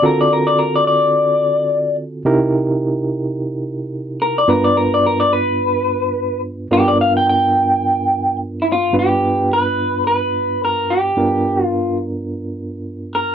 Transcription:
0.02 D3 C4 F4 F#4 A4 A#4
0.21 D5
0.33 A#4
0.47 D5
0.58 A#4
0.76 D5
0.87 D5
2.25 C3 D#4 E4 G4 A#4
4.22 A#4
4.38 D5
4.48 G2 B3 D4 F4 A#4 B4
4.64 D5
4.77 A#4
4.94 D5
5.06 A#4
5.20 D5
5.33 B4
6.71 G2 B3 D4 F4 G4 A#4
6.88 D5
7.01 F5
7.17 G5
7.29 G5
8.62 E4
8.72 F4
8.93 G2 B3 D4 F4 B4
8.99 G4
9.53 B4
10.07 B4
10.65 A#4
10.90 G4
11.17 G2 B3 D4 F4 A#4
11.64 F4
13.15 A#4

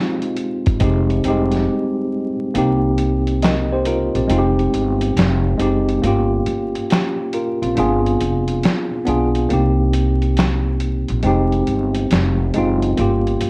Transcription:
Already playing: G#3 C4 D#4 F4 G4
0.22 closed hi-hat
0.37 closed hi-hat
0.66 G#1, kick, closed hi-hat
0.80 F1 G#3 C4 D#4, kick, closed hi-hat
0.84 G4
1.10 closed hi-hat
1.24 F1 G3 C4 D#4, closed hi-hat
1.28 G#3 G4
1.52 snare, closed hi-hat
2.54 C2 A#3 C4 D#4, closed hi-hat
2.58 G4
2.98 closed hi-hat
3.27 closed hi-hat
3.42 A#4 D#5, finger snap, snare, closed hi-hat
3.72 G4 C5
3.85 F4 A#4, closed hi-hat
4.15 A#1 C4 G4, closed hi-hat
4.27 F1 G#3 C4 D#4, closed hi-hat
4.32 F4
4.38 G4
4.59 closed hi-hat
4.73 G1, closed hi-hat
5.01 closed hi-hat
5.17 F1, finger snap, snare, closed hi-hat
5.58 F#1 G#3 C4 D#4, closed hi-hat
5.62 G4
5.89 closed hi-hat
6.02 G1 A#3 C#4 F4, closed hi-hat
6.07 G4
6.46 G1, closed hi-hat
6.75 closed hi-hat
6.90 C#4 G4, finger snap, snare, closed hi-hat
7.33 F4 A#4, closed hi-hat
7.62 A#1 C4 F4, closed hi-hat
7.75 G1 A#3 D4 F4, closed hi-hat
7.79 B3 G#4
8.06 closed hi-hat
8.20 F1, closed hi-hat
8.48 closed hi-hat
8.63 finger snap, snare, closed hi-hat
9.05 B1 B3 D4 F4, closed hi-hat
9.09 G#4
9.35 closed hi-hat
9.49 C2 A#3 C4 D#4, closed hi-hat
9.53 G4
9.93 closed hi-hat
10.22 closed hi-hat
10.37 finger snap, snare, closed hi-hat
10.80 closed hi-hat
11.08 A#1, closed hi-hat
11.23 F1 G#3 C4 D#4, closed hi-hat
11.27 G4
11.52 closed hi-hat
11.67 G1, closed hi-hat
11.95 closed hi-hat
12.11 F1, finger snap, snare, closed hi-hat
12.54 F#1 G#3 C4 D#4, closed hi-hat
12.58 F4
12.83 closed hi-hat
12.97 G1 A#3 C#4 F4 G4, closed hi-hat
13.27 closed hi-hat
13.41 G1, closed hi-hat

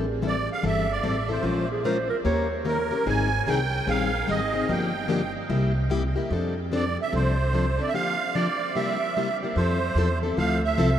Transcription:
Already playing: A1
0.22 E3 G3 C4 E4 A4
0.27 D5
0.53 F5
0.63 G1 E3 G3 C4 E4 A4 E5
0.92 D5
1.03 A1 E3 G3 C4 E4 A4
1.29 C4 E4 A4 C5
1.43 A#1 F3 G#3 C#4 F4 A#4
1.72 G#4
1.84 F3 G#3 C#4 F4 A#4 C5
2.10 A#4
2.25 D#2 D#3 A#3 C#4 G4 A#4 C#5
2.65 D#3 A#3 C#4 G4 A#4
2.91 C#4 G4 A#4
3.06 G#1 D#3 G3 C4 D#4 G#4 G#5
3.46 C2 D#3 G3 C4 D#4 G#4 G5
3.87 A#1 D#3 G3 C4 D#4 G#4 F5
4.27 G#1 D#3 G3 C4 D#4 G#4 D#5
4.53 C4 D#4 G#4
4.68 G1 D3 F3 A#3 D4 G4 G5
5.08 D3 F3 A#3 D4 G4
5.50 C2 C3 G3 A#3 E4 G4
5.90 C3 G3 A#3 E4 G4
6.16 A#3 E4 G4
6.31 F2 F3 C4 D4 A4
6.72 F3 C4 D4 A4 D5
7.02 E5
7.12 C2 F3 C4 D4 A4 C5
7.53 F3 C4 D4 A4
7.78 C4 D4 A4 D5
7.89 E5
7.94 D3 F3 A#3 D4 G4 F5
8.34 D3 F3 A#3 D4 G4 D5
8.75 C3 G3 A#3 E4 G4 E5
9.16 C3 G3 A#3 E4 G4
9.43 A#3 E4 G4
9.56 F2 F3 C4 E4 A4 C5
9.95 E2 F3 C4 E4 A4
10.23 C4 E4 A4
10.37 D2 F3 C4 E4 A4 F5
10.64 E5
10.77 C2 F3 C4 E4 A4

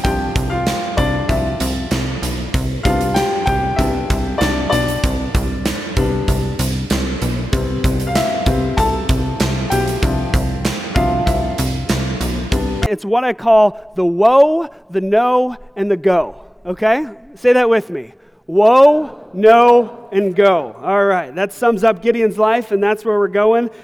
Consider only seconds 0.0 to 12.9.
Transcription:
0.04 C2 F3 D4 G4 G5, kick, closed hi-hat
0.36 C2, kick, closed hi-hat
0.50 F4 F5
0.67 snare, closed hi-hat
0.97 C2 D4 D5, kick, closed hi-hat
1.28 C2 F3 D4 E4 E5, kick, closed hi-hat
1.60 C2, closed hi-hat
1.91 C2, snare, closed hi-hat
2.22 B1, closed hi-hat
2.54 C2, kick, closed hi-hat
2.83 C2 G3 B3 D4 F4 F5, kick, closed hi-hat
3.01 closed hi-hat
3.14 G4 G5, snare, closed hi-hat
3.46 C2 G4 G5, kick, closed hi-hat
3.76 C2 G3 B3 D4 E4 E5, kick, closed hi-hat
4.10 C2, kick, closed hi-hat
4.38 C2 D4 D5, snare, closed hi-hat
4.70 B1 D4 D5, closed hi-hat
4.88 closed hi-hat
5.04 C2, kick, closed hi-hat
5.35 C2, kick, closed hi-hat
5.65 snare, closed hi-hat
5.97 C2 G3 B3 D4, kick, closed hi-hat
6.28 C2, kick, closed hi-hat
6.59 C2, closed hi-hat
6.90 C2, snare, closed hi-hat
7.22 B1, closed hi-hat
7.52 C2 G3 B3 C4, kick, closed hi-hat
7.84 C2, kick, closed hi-hat
8.00 closed hi-hat
8.07 F5
8.15 E4 E5, snare, clap, closed hi-hat
8.46 C2 G3 B3 C4, kick, closed hi-hat
8.77 C2 A4 A5, kick, closed hi-hat
9.09 C2, kick, closed hi-hat
9.40 C2, snare, clap, closed hi-hat
9.70 B1 G4 G5, closed hi-hat
9.88 closed hi-hat
10.02 C2 F3 D4 E4, kick, closed hi-hat
10.34 C2, kick, closed hi-hat
10.65 snare, clap, closed hi-hat
10.95 C2 F3 D4 F4 E5 F5, kick, closed hi-hat
11.26 C2 E4 E5, kick, closed hi-hat
11.58 C2, closed hi-hat
11.89 C2, snare, clap, closed hi-hat
12.21 B1, closed hi-hat
12.51 C2 G3 B3 D4, kick, closed hi-hat
12.82 F5

